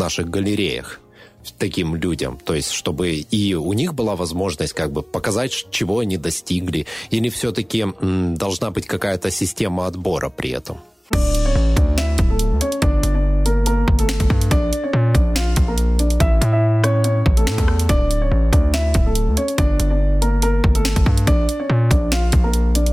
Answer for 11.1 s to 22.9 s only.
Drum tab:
CC |x---------------|----------------|----------------|----------------|
HH |x-x---x---x-x-xx|x-x---x-x--x-x-x|x-x---x---x-x-xx|x-x---x-x--xxx-x|
SD |--------o-------|------------o---|--------o-------|------r-----o-r-|
BD |o-----o---o-----|o---------o--oo-|o-----o---o-----|o---------o--o--|

CC |----------------|----------------|----------------|
HH |x-x---x---x-x-xx|x-x---x-x--x-x-x|x-x---x---x-x-xx|
SD |--------o-------|------------o---|--------o-------|
BD |o-----o---o-----|o---------o--oo-|o-----o---o-----|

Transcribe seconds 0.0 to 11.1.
наших галереях? Таким людям, то есть чтобы и у них была возможность как бы показать, чего они достигли, или все-таки должна быть какая-то система отбора при этом?